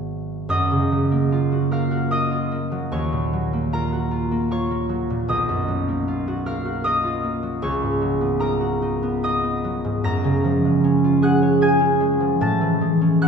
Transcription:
0.00 0.53 G#1 medium
0.00 0.50 G#2 medium
0.00 0.91 F#3 soft
0.00 0.52 G#3 soft
0.00 0.53 B3 soft
0.00 1.51 F#4 medium
0.00 0.54 G#4 medium
0.00 2.66 C#5 medium
0.49 2.95 F#2 medium
0.49 2.11 D#5 medium
0.49 2.10 D#6 medium
0.71 2.96 C#3 soft
0.92 2.70 F#3 soft
1.12 2.51 A#3 soft
1.32 2.30 F4 soft
1.52 1.90 F#4 soft
1.71 2.10 A#4 medium
1.71 5.63 F5 medium
1.71 5.62 F6 medium
1.91 3.91 F#4 soft
2.11 3.73 A#4 medium
2.11 5.29 D#5 medium
2.11 3.48 D#6 medium
2.31 3.72 F4 soft
2.52 3.52 A#3 soft
2.72 3.32 F#3 soft
2.92 5.31 D#2 medium
2.92 4.51 C#5 medium
2.92 4.50 C#6 medium
3.12 5.09 A#2 soft
3.33 4.88 F#3 soft
3.53 4.30 A#3 soft
3.73 4.10 F4 soft
3.73 6.45 A#4 medium
3.73 7.63 A#5 medium
3.92 6.26 F#4 soft
4.11 4.50 F4 soft
4.31 4.69 A#3 soft
4.51 6.07 F4 soft
4.51 5.33 C#5 medium
4.51 5.32 C#6 medium
4.71 5.87 A#3 soft
4.89 5.67 F#3 soft
5.10 5.32 A#2 soft
5.28 7.64 B1 medium
5.28 6.85 D#5 medium
5.28 6.83 D#6 medium
5.49 7.64 F#2 soft
5.68 7.42 F#3 soft
5.88 7.22 A#3 soft
6.08 7.03 F4 soft
6.28 6.64 F#4 soft
6.46 6.83 A#4 medium
6.46 7.65 F5 medium
6.46 7.64 F6 medium
6.65 8.59 F#4 soft
6.84 7.64 A#4 medium
6.84 9.23 D#5 medium
6.84 9.22 D#6 medium
7.04 7.64 F4 soft
7.23 7.64 A#3 soft
7.43 8.00 F#3 soft
7.62 10.08 C#2 medium
7.62 11.41 C#5 medium
7.62 11.53 C#6 medium
7.82 9.83 G#2 soft
8.01 9.63 F#3 soft
8.21 9.01 B3 soft
8.39 8.81 D#4 soft
8.39 12.31 A#4 medium
8.39 10.04 A#5 medium
8.61 12.45 F#4 soft
8.82 9.22 D#4 soft
9.03 9.42 B3 soft
9.23 10.08 D#4 soft
9.23 10.09 D#5 medium
9.23 10.09 D#6 medium
9.43 10.08 B3 soft
9.64 12.45 F#3 soft
9.85 10.08 G#2 soft
10.04 12.44 F#2 medium
10.04 12.45 A#5 medium
10.04 12.44 A#6 medium
10.24 12.44 C#3 soft
10.44 12.19 F3 soft
10.65 11.99 G#3 soft
10.84 11.79 C#4 soft
11.04 12.44 F4 soft
11.22 11.60 G#4 soft
11.22 12.45 F#5 medium
11.22 12.44 F#6 medium
11.42 13.28 C#5 soft
11.61 13.28 G#4 medium
11.61 13.28 G#5 medium
11.61 13.28 G#6 medium
11.80 13.00 C#4 soft
12.00 12.80 G#3 soft
12.20 12.44 F3 soft
12.41 13.28 A2 medium
12.41 13.28 A5 medium
12.41 13.28 A6 medium
12.61 13.28 E3 soft
12.81 13.28 G#3 soft
13.01 13.28 C#4 soft
13.21 13.28 E4 medium
13.21 13.28 F#5 medium
13.21 13.28 F#6 medium

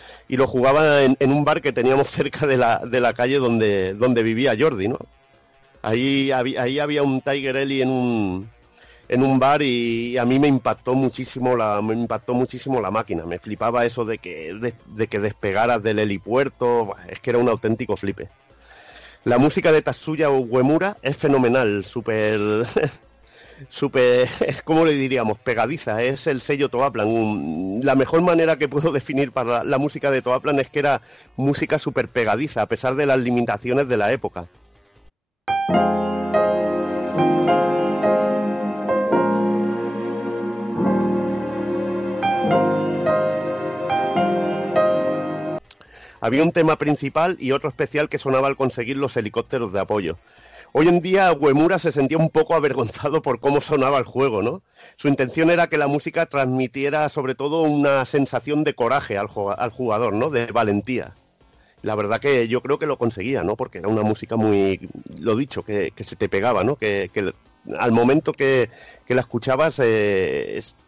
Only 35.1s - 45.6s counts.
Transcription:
35.48 35.67 G5 medium
35.69 39.09 F2 soft
35.69 37.13 F3 soft
35.69 39.07 C4 medium
35.69 39.07 F4 medium
35.69 39.07 C5 medium
35.69 35.73 D#5 medium
35.73 40.75 G#3 medium
35.73 39.11 G#3 soft
35.73 39.08 D#4 soft
35.73 39.13 D#4 soft
35.73 36.33 G#4 medium
35.73 36.34 C5 medium
35.73 36.33 F5 medium
35.79 37.17 G5 soft
36.34 37.47 G#4 soft
36.34 37.47 C5 medium
36.34 37.19 D#5 medium
37.14 39.12 D#3 soft
37.14 39.11 F3 soft
37.14 39.12 C4 soft
37.14 39.13 F4 soft
37.18 37.41 G5 medium
37.48 38.02 G#4 medium
37.48 38.03 C5 medium
37.48 38.05 F5 medium
38.03 39.08 G#4 medium
38.03 38.87 C5 soft
38.03 38.88 D#5 medium
38.89 39.13 C5 medium
39.11 40.76 A#2 soft
39.11 40.79 F3 soft
39.11 40.81 G#3 soft
39.11 40.78 A#3 medium
39.11 40.78 C#4 medium
39.11 40.76 C#4 soft
39.11 45.58 F4 medium
39.11 40.77 F4 soft
39.11 40.78 A#4 medium
39.11 40.76 A#4 medium
39.16 40.82 C5 soft
40.75 42.45 D#2 soft
40.75 42.46 A#2 soft
40.80 42.48 F3 soft
40.80 42.46 G3 medium
40.80 42.48 G3 soft
40.80 42.46 C#4 medium
40.80 42.49 C#4 soft
40.80 45.58 D#4 medium
40.80 45.58 C5 medium
40.86 42.51 C5 medium
42.23 42.46 G5 medium
42.44 45.58 G#2 soft
42.44 45.58 D#3 soft
42.44 45.58 D#3 medium
42.49 45.58 C3 medium
42.49 44.14 F3 soft
42.49 45.58 C4 soft
42.49 43.08 C5 soft
42.49 43.09 F5 medium
42.54 45.58 A#4 soft
43.06 44.17 C5 medium
43.06 43.92 D#5 medium
43.90 44.14 G5 medium
44.15 45.58 F3 soft
44.15 45.58 G3 soft
44.15 45.58 D#4 soft
44.15 44.75 C5 soft
44.15 44.70 F5 medium
44.76 45.58 C5 soft
44.76 45.58 D#5 medium

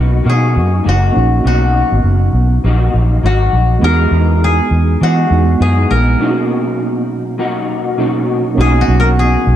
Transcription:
0.00 0.20 B1 medium
0.00 0.24 A#3 soft
0.00 1.11 B3 medium
0.00 1.11 C#4 medium
0.00 0.25 D#4 soft
0.00 1.12 D#4 medium
0.00 0.25 F#4 soft
0.00 0.60 F#4 medium
0.00 1.13 F#4 medium
0.00 1.17 B4 medium
0.24 0.58 B2 loud
0.24 0.83 F#3 medium
0.24 0.83 A#3 medium
0.24 0.85 D#4 medium
0.24 0.85 F#4 medium
0.30 2.27 G#4 medium
0.56 0.80 F#2 medium
0.84 1.10 F#1 medium
0.84 1.44 F#3 soft
0.84 1.44 A#3 medium
0.84 1.46 D#4 soft
0.84 1.45 F#4 medium
0.89 1.47 F#4 medium
1.12 3.48 A#3 medium
1.12 3.48 C#4 medium
1.12 3.49 D#4 medium
1.16 1.40 A#1 medium
1.16 3.50 F#4 medium
1.44 1.82 B1 medium
1.44 2.64 B2 medium
1.44 2.63 F#3 medium
1.44 2.63 A#3 medium
1.44 2.65 D#4 medium
1.44 3.25 F#4 medium
1.44 2.65 F#4 medium
1.92 2.02 G#1 medium
2.04 2.28 F#1 medium
2.33 2.57 B1 medium
2.64 2.88 A#1 medium
2.64 3.22 F#3 medium
2.64 3.23 A#3 medium
2.64 3.25 D#4 medium
2.64 3.24 F#4 medium
2.94 3.18 A#1 medium
3.23 3.47 G#1 medium
3.23 3.81 F#3 medium
3.23 3.82 A#3 soft
3.23 3.83 D#4 medium
3.23 3.84 F#4 medium
3.23 5.03 F#4 medium
3.53 3.77 A#1 medium
3.79 4.06 E2 loud
3.79 5.00 E3 medium
3.79 5.26 G#3 medium
3.79 5.27 B3 medium
3.79 5.02 B3 medium
3.79 5.28 D#4 medium
3.84 5.03 D#4 medium
3.84 5.29 F#4 medium
3.84 5.02 G#4 medium
3.84 5.68 A#4 loud
4.11 4.59 E2 medium
4.44 5.62 G#4 medium
4.71 4.95 E2 medium
5.01 5.59 E3 medium
5.01 5.25 E3 loud
5.01 5.61 B3 medium
5.01 5.61 D#4 medium
5.01 7.14 F#4 medium
5.01 5.61 G#4 medium
5.30 5.55 E2 medium
5.30 6.20 G#3 soft
5.30 6.21 B3 soft
5.30 6.21 D#4 soft
5.30 6.21 F#4 soft
5.60 5.85 F#2 medium
5.60 6.19 E3 medium
5.60 6.20 B3 medium
5.60 6.21 D#4 medium
5.60 7.59 G#4 medium
5.60 6.21 G#4 medium
5.91 6.15 A#1 medium
5.91 7.95 A#4 medium
6.19 7.38 B2 medium
6.19 7.95 B2 medium
6.19 7.38 F#3 medium
6.19 7.95 A#3 medium
6.19 7.38 A#3 medium
6.19 7.96 C#4 medium
6.19 7.39 D#4 medium
6.19 7.96 D#4 medium
6.19 7.40 F#4 medium
6.24 6.29 E4 medium
6.31 7.98 F#4 medium
7.38 7.98 F#3 medium
7.38 7.99 A#3 medium
7.38 8.00 D#4 medium
7.38 8.00 F#4 medium
7.97 8.57 B2 medium
7.97 8.57 F#3 medium
7.97 8.54 A#3 medium
7.97 8.58 A#3 medium
7.97 8.55 C#4 soft
7.97 8.56 D#4 medium
7.97 8.59 D#4 medium
7.97 8.59 F#4 medium
7.97 8.60 F#4 medium
8.55 8.82 B1 loud
8.55 9.56 B2 medium
8.55 9.56 F#3 medium
8.55 9.56 A#3 medium
8.55 9.56 C#4 medium
8.55 9.56 D#4 medium
8.59 9.56 A#3 medium
8.59 9.56 D#4 medium
8.59 9.56 F#4 medium
8.59 9.19 G#4 medium
8.81 9.56 F#4 medium
8.88 9.36 B1 medium
9.00 9.06 A#4 medium
9.19 9.56 G#4 medium
9.47 9.56 B1 medium

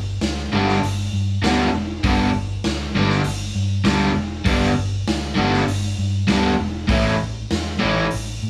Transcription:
0.00 0.17 G1 medium
0.21 0.47 D2 medium
0.21 snare loud
0.21 open hi-hat medium
0.52 0.77 G1 medium
0.52 0.76 G2 medium
0.52 0.77 D3 medium
0.52 0.77 G3 medium
0.52 0.77 B3 medium
0.52 0.78 D4 medium
0.68 snare soft
0.82 1.08 G1 medium
0.82 open hi-hat medium
1.13 1.38 G2 medium
1.42 1.68 D2 medium
1.42 1.67 G2 medium
1.42 1.68 D3 medium
1.42 1.68 G3 medium
1.42 1.68 B3 medium
1.42 1.69 D4 medium
1.42 snare loud
1.42 open hi-hat medium
1.73 1.99 E1 medium
2.04 2.29 G1 medium
2.04 2.28 G2 medium
2.04 2.28 D3 medium
2.04 2.29 G3 medium
2.04 2.29 B3 medium
2.04 kick loud
2.04 open hi-hat medium
2.08 2.30 D4 loud
2.34 2.60 G1 medium
2.64 2.91 D2 medium
2.64 snare loud
2.64 open hi-hat medium
2.95 3.20 G1 medium
2.95 3.19 G2 medium
2.95 3.19 D3 medium
2.95 3.20 G3 medium
2.95 3.20 B3 medium
2.95 3.21 D4 medium
3.10 snare soft
3.24 3.51 G1 medium
3.24 open hi-hat medium
3.55 3.80 G2 medium
3.84 4.11 D2 medium
3.84 4.09 G2 medium
3.84 4.10 D3 medium
3.84 4.10 G3 medium
3.84 4.10 B3 medium
3.84 4.11 D4 medium
3.84 snare loud
3.84 open hi-hat medium
4.15 4.41 E1 medium
4.45 4.71 G1 medium
4.45 4.70 G2 loud
4.45 4.70 D3 loud
4.45 4.71 G3 medium
4.45 4.71 B3 loud
4.45 4.71 D4 loud
4.45 kick loud
4.45 open hi-hat medium
4.77 5.03 G1 medium
5.07 5.33 D2 medium
5.07 snare loud
5.07 open hi-hat medium
5.35 5.63 G1 medium
5.35 5.61 G2 medium
5.35 5.62 D3 medium
5.35 5.62 G3 medium
5.35 5.62 B3 loud
5.35 5.63 D4 medium
5.53 snare soft
5.68 5.93 G1 medium
5.68 open hi-hat medium
5.99 6.24 G2 medium
6.27 6.55 D2 medium
6.27 6.52 G2 medium
6.27 6.53 D3 medium
6.27 6.53 G3 medium
6.27 6.54 B3 medium
6.27 6.54 D4 loud
6.27 snare loud
6.27 open hi-hat medium
6.60 6.85 E1 medium
6.88 7.15 A1 medium
6.88 7.13 A2 loud
6.88 7.14 E3 loud
6.88 7.14 A3 loud
6.88 7.14 C#4 medium
6.88 7.15 E4 loud
6.88 kick loud
6.88 open hi-hat medium
7.22 7.46 A1 medium
7.50 7.77 E2 medium
7.50 snare loud
7.50 open hi-hat soft
7.79 8.04 A2 medium
7.79 8.04 E3 medium
7.79 8.05 A3 loud
7.79 8.05 C#4 loud
7.79 8.05 E4 loud
7.83 8.08 A1 medium
8.11 8.38 A1 medium
8.11 open hi-hat medium
8.43 8.49 A2 medium

